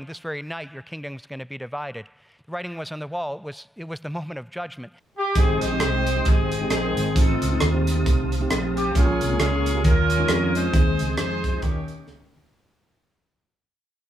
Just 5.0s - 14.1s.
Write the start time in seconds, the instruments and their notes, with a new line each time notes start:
5.17 horn section G4
5.35 fingered electric bass G#1, tine electric piano G#2 G#3 C4 D#4 G4, horn section C4 D#4 G#4, tonewheel organ C5 D#5 G5 D#6, kick, closed hi-hat
5.61 fingered electric bass A#1, horn section D#4 G4 C5, closed hi-hat
5.71 tine electric piano G#3 C4 D#4 G4
5.80 fingered electric bass C2, cross-stick, closed hi-hat
5.93 tine electric piano G#3 C4 D#4 G4
6.07 closed hi-hat
6.16 tine electric piano G#3 C4 D#4 G4
6.25 fingered electric bass G#1, horn section C4 D#4 G#4, kick, closed hi-hat
6.52 closed hi-hat
6.60 tine electric piano G#3 C4 D#4 G4
6.70 fingered electric bass A#1, horn section C4 D#4 G#4, cross-stick, closed hi-hat
6.83 tine electric piano G#3 C4 D#4 A#4
6.96 fingered electric bass G#1, closed hi-hat
7.14 fingered electric bass A1, tine electric piano A2 A3 C4 D#4 F4, horn section C4 D#4 A4, tonewheel organ F5 A5, kick, closed hi-hat
7.42 fingered electric bass C#2, closed hi-hat
7.51 tine electric piano A3 C4 D#4 F4
7.60 fingered electric bass D#2, cross-stick, closed hi-hat
7.72 tine electric piano A3 C4 D#4 G4
7.87 closed hi-hat
7.95 tine electric piano A3 C4 D#4 G4
8.06 fingered electric bass C2, kick, closed hi-hat
8.32 closed hi-hat
8.41 tine electric piano A3 C4 D#4 G4
8.50 fingered electric bass A#1, cross-stick, closed hi-hat
8.62 tine electric piano A3 C4 D#4 G4
8.76 horn section G4, closed hi-hat
8.94 fingered electric bass A#1, tine electric piano A#2 G#3 A#3 C#4 F4, horn section C#4 F4 G#4, tonewheel organ A#4 G#5 C#6, kick, closed hi-hat
9.21 fingered electric bass C2, closed hi-hat
9.29 tine electric piano G#3 A#3 C#4 F4
9.39 fingered electric bass C#2, horn section C#4 F4 G#4, cross-stick, closed hi-hat
9.51 tine electric piano G#3 A#3 C#4 F4
9.66 closed hi-hat
9.73 tine electric piano G#3 A#3 C#4 G4
9.83 fingered electric bass D#2, tine electric piano D#3, horn section C#4 F4 A#4, tonewheel organ C#5 D#6, kick, closed hi-hat
10.10 closed hi-hat
10.18 tine electric piano G#3 C#4 D#4 F4
10.28 fingered electric bass F2, cross-stick, closed hi-hat
10.40 tine electric piano G#3 C#4 D#4 F4
10.54 horn section D#4 G#4 C5, closed hi-hat
10.72 fingered electric bass D#2, tine electric piano D#3 G#3 C4 D#4 G#4, tonewheel organ C5 D#5, kick, closed hi-hat
10.99 fingered electric bass C#2, closed hi-hat
11.08 tine electric piano G#3 C4 D#4 G#4
11.17 fingered electric bass F2, horn section D#4 G#4 C5, cross-stick, closed hi-hat
11.30 tine electric piano G#3 C4 D#4 G#4
11.44 kick, closed hi-hat
11.52 tine electric piano G#3 C4 D#4 F4
11.61 fingered electric bass D#2, tine electric piano D#3, horn section A#3 C#4 G4, tonewheel organ A#4 G5 C#6, kick, closed hi-hat
11.88 closed hi-hat
11.96 tine electric piano A#3 C#4 D#4 G4
12.06 fingered electric bass C#2, snare
12.19 tine electric piano A#3 C#4 D#4 A#4, mid tom
12.31 fingered electric bass D2
12.36 floor tom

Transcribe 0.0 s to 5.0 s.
This very night, your kingdom is going to be divided. The writing was on the wall. It was, it was the moment of judgment.